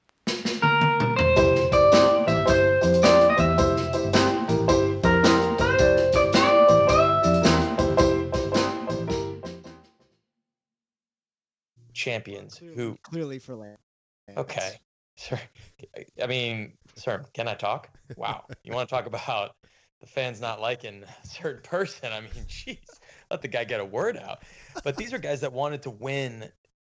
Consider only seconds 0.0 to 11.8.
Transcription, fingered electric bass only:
0, 0, Header, 1, 2, 480
1, 0, Start_track
1, 0, Tempo, 551978
1, 1195, Time_signature, 4, 2, 24, 8
1, 10227, End_track
2, 0, Start_track
2, 0, Title_t, "Fingered electric bass"
2, 0, Program_c, 0, 33
2, 1194, Note_on_c, 0, 29, 98
2, 1587, Note_off_c, 0, 29, 0
2, 1587, Note_on_c, 0, 31, 78
2, 1785, Note_off_c, 0, 31, 0
2, 1976, Note_on_c, 0, 33, 81
2, 2051, Note_off_c, 0, 33, 0
2, 2065, Note_on_c, 0, 31, 76
2, 2140, Note_off_c, 0, 31, 0
2, 2153, Note_on_c, 0, 31, 85
2, 2403, Note_off_c, 0, 31, 0
2, 2464, Note_on_c, 0, 41, 95
2, 2858, Note_off_c, 0, 41, 0
2, 2935, Note_on_c, 0, 40, 89
2, 3116, Note_on_c, 0, 29, 95
2, 3129, Note_off_c, 0, 40, 0
2, 3439, Note_off_c, 0, 29, 0
2, 3517, Note_on_c, 0, 31, 92
2, 3712, Note_off_c, 0, 31, 0
2, 3902, Note_on_c, 0, 33, 86
2, 3975, Note_off_c, 0, 33, 0
2, 3996, Note_on_c, 0, 33, 85
2, 4067, Note_off_c, 0, 33, 0
2, 4075, Note_on_c, 0, 31, 87
2, 4324, Note_off_c, 0, 31, 0
2, 4378, Note_on_c, 0, 41, 99
2, 4773, Note_off_c, 0, 41, 0
2, 4853, Note_on_c, 0, 31, 84
2, 5003, Note_off_c, 0, 31, 0
2, 5033, Note_on_c, 0, 29, 98
2, 5424, Note_off_c, 0, 29, 0
2, 5424, Note_on_c, 0, 31, 83
2, 5622, Note_off_c, 0, 31, 0
2, 5819, Note_on_c, 0, 33, 84
2, 5892, Note_off_c, 0, 33, 0
2, 5910, Note_on_c, 0, 31, 83
2, 5982, Note_off_c, 0, 31, 0
2, 5992, Note_on_c, 0, 31, 92
2, 6241, Note_off_c, 0, 31, 0
2, 6303, Note_on_c, 0, 41, 101
2, 6447, Note_off_c, 0, 41, 0
2, 6483, Note_on_c, 0, 40, 102
2, 6603, Note_off_c, 0, 40, 0
2, 6775, Note_on_c, 0, 29, 83
2, 6849, Note_off_c, 0, 29, 0
2, 6862, Note_on_c, 0, 31, 86
2, 6937, Note_off_c, 0, 31, 0
2, 6956, Note_on_c, 0, 29, 99
2, 7275, Note_off_c, 0, 29, 0
2, 7346, Note_on_c, 0, 31, 85
2, 7542, Note_off_c, 0, 31, 0
2, 7731, Note_on_c, 0, 33, 89
2, 7806, Note_off_c, 0, 33, 0
2, 7817, Note_on_c, 0, 33, 79
2, 7893, Note_off_c, 0, 33, 0
2, 7908, Note_on_c, 0, 31, 90
2, 8157, Note_off_c, 0, 31, 0
2, 8211, Note_on_c, 0, 41, 101
2, 8359, Note_off_c, 0, 41, 0
2, 8390, Note_on_c, 0, 40, 97
2, 8515, Note_off_c, 0, 40, 0
2, 8687, Note_on_c, 0, 36, 97
2, 8763, Note_off_c, 0, 36, 0
2, 8782, Note_on_c, 0, 33, 84
2, 8856, Note_off_c, 0, 33, 0
2, 10227, End_track
0, 0, End_of_file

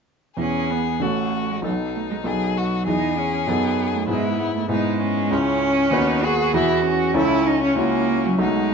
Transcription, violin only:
0, 0, Header, 1, 2, 480
1, 0, Start_track
1, 0, Key_signature, 4, "major"
1, 0, Tempo, 629591
1, 296, Time_signature, 2, 2, 24, 8
1, 1255, Tempo, 613497
1, 6055, Tempo, 632911
1, 6777, End_track
2, 0, Start_track
2, 0, Title_t, "Violin"
2, 0, Program_c, 0, 40
2, 298, Note_on_c, 0, 68, 44
2, 779, Note_on_c, 0, 66, 41
2, 791, Note_off_c, 0, 68, 0
2, 1255, Note_off_c, 0, 66, 0
2, 1260, Note_on_c, 0, 63, 42
2, 1741, Note_on_c, 0, 68, 48
2, 1753, Note_off_c, 0, 63, 0
2, 1985, Note_on_c, 0, 66, 41
2, 1997, Note_off_c, 0, 68, 0
2, 2218, Note_off_c, 0, 66, 0
2, 2223, Note_on_c, 0, 68, 52
2, 3153, Note_off_c, 0, 68, 0
2, 3172, Note_on_c, 0, 64, 53
2, 3637, Note_off_c, 0, 64, 0
2, 3649, Note_on_c, 0, 63, 48
2, 3887, Note_off_c, 0, 63, 0
2, 3893, Note_on_c, 0, 61, 54
2, 4614, Note_on_c, 0, 63, 57
2, 4625, Note_off_c, 0, 61, 0
2, 4853, Note_on_c, 0, 66, 61
2, 4864, Note_off_c, 0, 63, 0
2, 5092, Note_off_c, 0, 66, 0
2, 5097, Note_on_c, 0, 64, 62
2, 5331, Note_off_c, 0, 64, 0
2, 5334, Note_on_c, 0, 61, 61
2, 6508, Note_off_c, 0, 61, 0
2, 6531, Note_on_c, 0, 63, 51
2, 6777, Note_off_c, 0, 63, 0
2, 6777, End_track
0, 0, End_of_file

